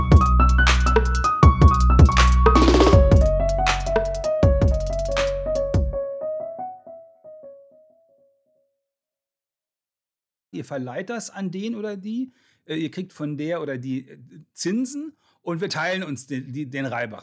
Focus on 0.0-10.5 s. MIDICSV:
0, 0, Header, 1, 4, 480
1, 0, Start_track
1, 0, Tempo, 375000
1, 1829, Time_signature, 4, 2, 24, 8
1, 13475, End_track
2, 0, Start_track
2, 0, Title_t, "Grand piano"
2, 0, Program_c, 0, 0
2, 0, Note_on_c, 0, 85, 101
2, 248, Note_off_c, 0, 85, 0
2, 266, Note_on_c, 0, 87, 88
2, 455, Note_off_c, 0, 87, 0
2, 508, Note_on_c, 0, 88, 88
2, 695, Note_off_c, 0, 88, 0
2, 748, Note_on_c, 0, 90, 87
2, 1087, Note_off_c, 0, 90, 0
2, 1106, Note_on_c, 0, 88, 76
2, 1558, Note_off_c, 0, 88, 0
2, 1589, Note_on_c, 0, 87, 88
2, 1776, Note_off_c, 0, 87, 0
2, 1826, Note_on_c, 0, 85, 112
2, 2166, Note_off_c, 0, 85, 0
2, 2188, Note_on_c, 0, 87, 82
2, 2376, Note_off_c, 0, 87, 0
2, 2430, Note_on_c, 0, 88, 77
2, 2617, Note_off_c, 0, 88, 0
2, 2669, Note_on_c, 0, 85, 79
2, 2763, Note_off_c, 0, 85, 0
2, 2791, Note_on_c, 0, 85, 88
2, 3128, Note_off_c, 0, 85, 0
2, 3148, Note_on_c, 0, 87, 85
2, 3242, Note_off_c, 0, 87, 0
2, 3269, Note_on_c, 0, 85, 92
2, 3720, Note_off_c, 0, 85, 0
2, 3749, Note_on_c, 0, 73, 102
2, 4087, Note_off_c, 0, 73, 0
2, 4109, Note_on_c, 0, 75, 83
2, 4296, Note_off_c, 0, 75, 0
2, 4348, Note_on_c, 0, 76, 88
2, 4536, Note_off_c, 0, 76, 0
2, 4589, Note_on_c, 0, 78, 81
2, 4927, Note_off_c, 0, 78, 0
2, 4948, Note_on_c, 0, 76, 81
2, 5400, Note_off_c, 0, 76, 0
2, 5427, Note_on_c, 0, 75, 91
2, 5615, Note_off_c, 0, 75, 0
2, 5668, Note_on_c, 0, 73, 107
2, 6007, Note_off_c, 0, 73, 0
2, 6029, Note_on_c, 0, 75, 77
2, 6216, Note_off_c, 0, 75, 0
2, 6270, Note_on_c, 0, 76, 84
2, 6457, Note_off_c, 0, 76, 0
2, 6509, Note_on_c, 0, 73, 80
2, 6603, Note_off_c, 0, 73, 0
2, 6629, Note_on_c, 0, 73, 87
2, 6968, Note_off_c, 0, 73, 0
2, 6989, Note_on_c, 0, 75, 91
2, 7083, Note_off_c, 0, 75, 0
2, 7111, Note_on_c, 0, 73, 92
2, 7561, Note_off_c, 0, 73, 0
2, 7591, Note_on_c, 0, 73, 95
2, 7929, Note_off_c, 0, 73, 0
2, 7950, Note_on_c, 0, 75, 86
2, 8137, Note_off_c, 0, 75, 0
2, 8191, Note_on_c, 0, 76, 86
2, 8377, Note_off_c, 0, 76, 0
2, 8430, Note_on_c, 0, 78, 80
2, 8768, Note_off_c, 0, 78, 0
2, 8788, Note_on_c, 0, 76, 75
2, 9240, Note_off_c, 0, 76, 0
2, 9269, Note_on_c, 0, 75, 86
2, 9457, Note_off_c, 0, 75, 0
2, 9510, Note_on_c, 0, 73, 104
2, 9848, Note_off_c, 0, 73, 0
2, 9871, Note_on_c, 0, 75, 80
2, 10058, Note_off_c, 0, 75, 0
2, 10109, Note_on_c, 0, 76, 73
2, 10297, Note_off_c, 0, 76, 0
2, 10351, Note_on_c, 0, 73, 73
2, 10444, Note_off_c, 0, 73, 0
2, 10470, Note_on_c, 0, 73, 85
2, 10808, Note_off_c, 0, 73, 0
2, 10827, Note_on_c, 0, 75, 81
2, 10921, Note_off_c, 0, 75, 0
2, 10947, Note_on_c, 0, 73, 84
2, 11399, Note_off_c, 0, 73, 0
2, 13475, End_track
3, 0, Start_track
3, 0, Title_t, "808-style bass"
3, 0, Program_c, 1, 38
3, 0, Note_on_c, 1, 35, 113
3, 140, Note_off_c, 1, 35, 0
3, 148, Note_on_c, 1, 35, 105
3, 1537, Note_off_c, 1, 35, 0
3, 1829, Note_on_c, 1, 35, 110
3, 2059, Note_off_c, 1, 35, 0
3, 2067, Note_on_c, 1, 35, 109
3, 2529, Note_off_c, 1, 35, 0
3, 2548, Note_on_c, 1, 35, 109
3, 3700, Note_off_c, 1, 35, 0
3, 3749, Note_on_c, 1, 30, 109
3, 3979, Note_off_c, 1, 30, 0
3, 3988, Note_on_c, 1, 30, 107
3, 5377, Note_off_c, 1, 30, 0
3, 5669, Note_on_c, 1, 30, 112
3, 5899, Note_off_c, 1, 30, 0
3, 5909, Note_on_c, 1, 30, 102
3, 7298, Note_off_c, 1, 30, 0
3, 7350, Note_on_c, 1, 30, 104
3, 7580, Note_off_c, 1, 30, 0
3, 13475, End_track
4, 0, Start_track
4, 0, Title_t, "Drums"
4, 148, Note_on_c, 9, 36, 110
4, 149, Note_on_c, 9, 42, 54
4, 209, Note_off_c, 9, 42, 0
4, 209, Note_on_c, 9, 42, 56
4, 270, Note_off_c, 9, 42, 0
4, 270, Note_on_c, 9, 42, 52
4, 276, Note_off_c, 9, 36, 0
4, 329, Note_off_c, 9, 42, 0
4, 329, Note_on_c, 9, 42, 53
4, 457, Note_off_c, 9, 42, 0
4, 629, Note_on_c, 9, 42, 77
4, 757, Note_off_c, 9, 42, 0
4, 869, Note_on_c, 9, 42, 85
4, 870, Note_on_c, 9, 39, 119
4, 950, Note_off_c, 9, 42, 0
4, 950, Note_on_c, 9, 42, 64
4, 998, Note_off_c, 9, 39, 0
4, 1029, Note_off_c, 9, 42, 0
4, 1029, Note_on_c, 9, 42, 47
4, 1109, Note_off_c, 9, 42, 0
4, 1109, Note_on_c, 9, 42, 87
4, 1230, Note_on_c, 9, 37, 100
4, 1237, Note_off_c, 9, 42, 0
4, 1349, Note_on_c, 9, 42, 47
4, 1358, Note_off_c, 9, 37, 0
4, 1469, Note_off_c, 9, 42, 0
4, 1469, Note_on_c, 9, 42, 79
4, 1589, Note_off_c, 9, 42, 0
4, 1589, Note_on_c, 9, 42, 86
4, 1717, Note_off_c, 9, 42, 0
4, 1828, Note_on_c, 9, 42, 82
4, 1829, Note_on_c, 9, 36, 121
4, 1956, Note_off_c, 9, 42, 0
4, 1957, Note_off_c, 9, 36, 0
4, 2068, Note_on_c, 9, 36, 106
4, 2068, Note_on_c, 9, 42, 64
4, 2148, Note_off_c, 9, 42, 0
4, 2148, Note_on_c, 9, 42, 51
4, 2196, Note_off_c, 9, 36, 0
4, 2229, Note_off_c, 9, 42, 0
4, 2229, Note_on_c, 9, 42, 38
4, 2309, Note_off_c, 9, 42, 0
4, 2309, Note_on_c, 9, 42, 88
4, 2437, Note_off_c, 9, 42, 0
4, 2548, Note_on_c, 9, 36, 102
4, 2548, Note_on_c, 9, 42, 78
4, 2629, Note_off_c, 9, 42, 0
4, 2629, Note_on_c, 9, 42, 63
4, 2676, Note_off_c, 9, 36, 0
4, 2708, Note_off_c, 9, 42, 0
4, 2708, Note_on_c, 9, 42, 50
4, 2788, Note_off_c, 9, 42, 0
4, 2788, Note_on_c, 9, 42, 49
4, 2790, Note_on_c, 9, 39, 125
4, 2849, Note_off_c, 9, 42, 0
4, 2849, Note_on_c, 9, 42, 61
4, 2909, Note_off_c, 9, 42, 0
4, 2909, Note_on_c, 9, 42, 72
4, 2918, Note_off_c, 9, 39, 0
4, 2968, Note_off_c, 9, 42, 0
4, 2968, Note_on_c, 9, 42, 81
4, 3096, Note_off_c, 9, 42, 0
4, 3149, Note_on_c, 9, 37, 99
4, 3269, Note_on_c, 9, 38, 66
4, 3269, Note_on_c, 9, 42, 80
4, 3277, Note_off_c, 9, 37, 0
4, 3349, Note_off_c, 9, 38, 0
4, 3349, Note_off_c, 9, 42, 0
4, 3349, Note_on_c, 9, 38, 64
4, 3349, Note_on_c, 9, 42, 64
4, 3429, Note_off_c, 9, 38, 0
4, 3429, Note_off_c, 9, 42, 0
4, 3429, Note_on_c, 9, 38, 86
4, 3429, Note_on_c, 9, 42, 47
4, 3509, Note_off_c, 9, 38, 0
4, 3509, Note_off_c, 9, 42, 0
4, 3509, Note_on_c, 9, 38, 87
4, 3509, Note_on_c, 9, 42, 52
4, 3589, Note_off_c, 9, 38, 0
4, 3589, Note_on_c, 9, 38, 108
4, 3629, Note_off_c, 9, 42, 0
4, 3629, Note_on_c, 9, 42, 85
4, 3669, Note_off_c, 9, 38, 0
4, 3669, Note_on_c, 9, 38, 103
4, 3749, Note_off_c, 9, 42, 0
4, 3749, Note_on_c, 9, 36, 114
4, 3749, Note_on_c, 9, 42, 82
4, 3797, Note_off_c, 9, 38, 0
4, 3877, Note_off_c, 9, 36, 0
4, 3877, Note_off_c, 9, 42, 0
4, 3988, Note_on_c, 9, 36, 99
4, 3988, Note_on_c, 9, 42, 52
4, 4049, Note_off_c, 9, 42, 0
4, 4049, Note_on_c, 9, 42, 53
4, 4110, Note_off_c, 9, 42, 0
4, 4110, Note_on_c, 9, 42, 51
4, 4116, Note_off_c, 9, 36, 0
4, 4169, Note_off_c, 9, 42, 0
4, 4169, Note_on_c, 9, 42, 52
4, 4297, Note_off_c, 9, 42, 0
4, 4469, Note_on_c, 9, 42, 76
4, 4597, Note_off_c, 9, 42, 0
4, 4709, Note_on_c, 9, 42, 77
4, 4710, Note_on_c, 9, 39, 117
4, 4790, Note_off_c, 9, 42, 0
4, 4790, Note_on_c, 9, 42, 62
4, 4838, Note_off_c, 9, 39, 0
4, 4869, Note_off_c, 9, 42, 0
4, 4869, Note_on_c, 9, 42, 47
4, 4949, Note_off_c, 9, 42, 0
4, 4949, Note_on_c, 9, 42, 84
4, 5070, Note_on_c, 9, 37, 96
4, 5077, Note_off_c, 9, 42, 0
4, 5189, Note_on_c, 9, 42, 46
4, 5198, Note_off_c, 9, 37, 0
4, 5309, Note_off_c, 9, 42, 0
4, 5309, Note_on_c, 9, 42, 76
4, 5429, Note_off_c, 9, 42, 0
4, 5429, Note_on_c, 9, 42, 83
4, 5557, Note_off_c, 9, 42, 0
4, 5669, Note_on_c, 9, 42, 79
4, 5670, Note_on_c, 9, 36, 116
4, 5797, Note_off_c, 9, 42, 0
4, 5798, Note_off_c, 9, 36, 0
4, 5909, Note_on_c, 9, 36, 100
4, 5909, Note_on_c, 9, 42, 51
4, 5990, Note_off_c, 9, 42, 0
4, 5990, Note_on_c, 9, 42, 51
4, 6037, Note_off_c, 9, 36, 0
4, 6070, Note_off_c, 9, 42, 0
4, 6070, Note_on_c, 9, 42, 52
4, 6150, Note_off_c, 9, 42, 0
4, 6150, Note_on_c, 9, 42, 52
4, 6229, Note_off_c, 9, 42, 0
4, 6229, Note_on_c, 9, 42, 51
4, 6309, Note_off_c, 9, 42, 0
4, 6309, Note_on_c, 9, 42, 49
4, 6389, Note_off_c, 9, 42, 0
4, 6389, Note_on_c, 9, 42, 78
4, 6469, Note_off_c, 9, 42, 0
4, 6469, Note_on_c, 9, 42, 62
4, 6549, Note_off_c, 9, 42, 0
4, 6549, Note_on_c, 9, 42, 47
4, 6629, Note_off_c, 9, 42, 0
4, 6629, Note_on_c, 9, 42, 65
4, 6630, Note_on_c, 9, 39, 111
4, 6749, Note_off_c, 9, 42, 0
4, 6749, Note_on_c, 9, 42, 67
4, 6758, Note_off_c, 9, 39, 0
4, 6877, Note_off_c, 9, 42, 0
4, 7109, Note_on_c, 9, 42, 74
4, 7237, Note_off_c, 9, 42, 0
4, 7349, Note_on_c, 9, 42, 84
4, 7350, Note_on_c, 9, 36, 98
4, 7477, Note_off_c, 9, 42, 0
4, 7478, Note_off_c, 9, 36, 0
4, 13475, End_track
0, 0, End_of_file